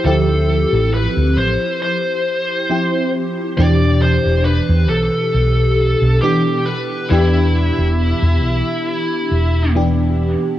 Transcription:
X:1
M:4/4
L:1/16
Q:1/4=68
K:Ephr
V:1 name="Lead electric guitar"
A4 B2 c2 c6 z2 | d2 c2 B2 A6 G2 B2 | E12 z4 |]
V:2 name="FM electric piano"
[F,CEG]12 [F,CEG]4 | [B,,E,DG]12 [E,B,DG]4 | [E,B,DG]12 [E,B,DG]4 |]
V:3 name="Fingered electric bass" clef=bass
D,,3 A,,,2 D,, A,,, z8 z | E,,3 E,,,2 E,, B,,, z B,,,3 B,,, z4 | E,,3 E,,,2 E,, B,,, z3 E,,,4- E,,, z |]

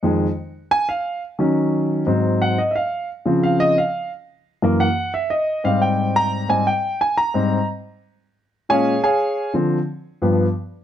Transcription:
X:1
M:4/4
L:1/8
Q:1/4=176
K:Ab
V:1 name="Grand piano"
z4 a f2 z | z6 _g e | [_f=f]2 z2 f e f2 | z4 _g2 _f e- |
e f g2 b2 a g- | g a b3 z3 | z3 [Adfa]2 [Adfa]3 | z8 |]
V:2 name="Grand piano" clef=bass
[F,,E,A,] z6 z | [E,_G,D]4 [A,,G,C]3 z | z3 [D,F,C]3 z2 | z3 [_G,,_F,B,] z4 |
z [A,,G,C]4- [A,,G,C] [A,,G,C] z | z3 [A,,G,C] z4 | z3 [B,,A,D] z4 | [=D,F,C] z3 [G,,F,=B,] z3 |]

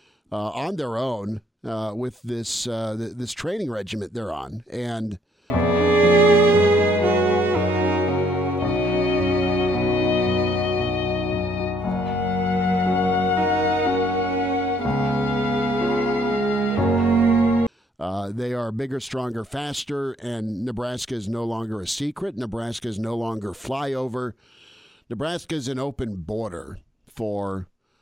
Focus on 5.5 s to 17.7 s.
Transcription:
X:1
M:3/4
L:1/16
Q:1/4=60
K:B
V:1 name="Violin"
=d4 B4 A4 | d4 d8 | [K:F#] f12 | e8 c4 |]
V:2 name="Cello"
_A6 F2 D2 C2 | C4 B,4 z4 | [K:F#] F,6 D2 C4 | B,6 G,2 A,4 |]
V:3 name="Grand piano"
=F,, =D =F, _A ^F,, ^D ^F, F F,, C C, F | B,,, D F,, F B,,, D F,, F B,,, D F,, F | [K:F#] [F,,,F,,]4 [CFA]4 [CFA]4 | [C,,C,]4 [CEG]4 [F,,,F,,CFA]4 |]
V:4 name="Viola"
_C2 A,2 G,4 F,4 | F,8- F,2 z2 | [K:F#] A12 | G8 A4 |]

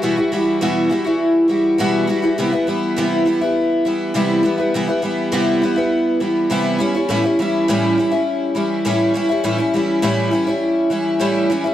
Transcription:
X:1
M:4/4
L:1/16
Q:1/4=102
K:Amix
V:1 name="Twelve-string acoustic guitar" clef=bass
[E,,B,,E,G,EF] [E,G,EF] [E,G,EF]2 [E,,B,,E,G,EF]2 [E,G,EF] [E,G,EF]3 [E,G,EF]2 [E,,B,,E,G,EF]2 [E,G,EF] [E,G,EF] | [=C,E,G,B,E] [G,B,E] [E,G,B,E]2 [C,E,G,B,E]2 [E,G,B,E] [G,B,E]3 [E,G,B,E]2 [C,E,G,B,E]2 [E,G,B,E] [G,B,E] | [=C,E,G,B,E] [G,B,E] [E,G,B,E]2 [C,E,G,B,E]2 [E,G,B,E] [G,B,E]3 [E,G,B,E]2 [C,E,G,B,E]2 [E,G,^CE] [G,CE] | [A,,E,G,CE] [G,CE] [E,G,CE]2 [A,,E,G,CE]2 [E,G,CE] [G,CE]3 [E,G,CE]2 [A,,E,G,CE]2 [E,G,CE] [G,CE] |
[A,,E,G,CE] [G,CE] [E,G,CE]2 [A,,E,G,CE]2 [E,G,CE] [G,CE]3 [E,G,CE]2 [A,,E,G,CE]2 [E,G,CE] [G,CE] |]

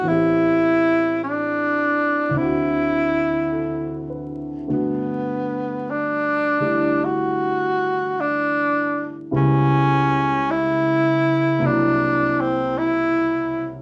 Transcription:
X:1
M:4/4
L:1/16
Q:"Swing" 1/4=52
K:Dmix
V:1 name="Tenor saxophone"
E4 D4 E6 z2 | [K:G] B,4 D4 F4 D3 z | ^C4 E4 D2 =C2 E3 z |]
V:2 name="Grand piano"
z12 A2 B2- | [K:G] B z12 z3 | z16 |]
V:3 name="Grand piano"
[A,,E,B,CG]8 [D,,D,CEF]8 | [K:G] [G,,D,A,B,F]6 [D,G,A,E]8- [D,G,A,E]2 | [^C,,^C,G,B,E]8 [=C,,=C,F,_B,E]8 |]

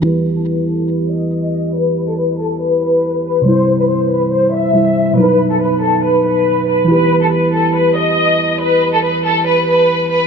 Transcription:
X:1
M:4/4
L:1/16
Q:1/4=140
K:Em
V:1 name="Violin section"
B3 A B2 A2 B2 ^d6 | B3 A B2 A2 B2 B4 B2 | c3 B c2 B2 c2 e6 | B3 A B2 A2 B2 B4 B2 |
B3 A B2 A2 B2 ^d6 | B3 A B2 A2 B2 B4 B2 |]
V:2 name="Synth keys"
[E,EGB]16- | [E,EGB]16 | [C,G,Ec]12 [C,G,Ec]4 | [B,,F,^DB]16 |
[E,EGB]16- | [E,EGB]16 |]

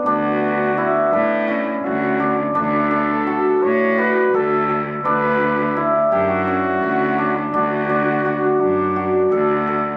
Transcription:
X:1
M:7/8
L:1/16
Q:1/4=84
K:D
V:1 name="Flugelhorn"
F6 D2 E2 F3 z | A6 c2 B2 A3 z | B4 z2 G F6 D | F6 D4 D3 z |]
V:2 name="Hammered dulcimer"
D4 E2 D2 C4 D2 | D2 D2 F4 F2 A2 A2 | D4 E2 D2 C4 D2 | D2 D2 F4 F2 A2 A2 |]
V:3 name="Cello" clef=bass
D,,6 A,,4 D,,4 | D,,6 A,,4 D,,4 | D,,6 F,,4 D,,4 | D,,6 F,,4 D,,4 |]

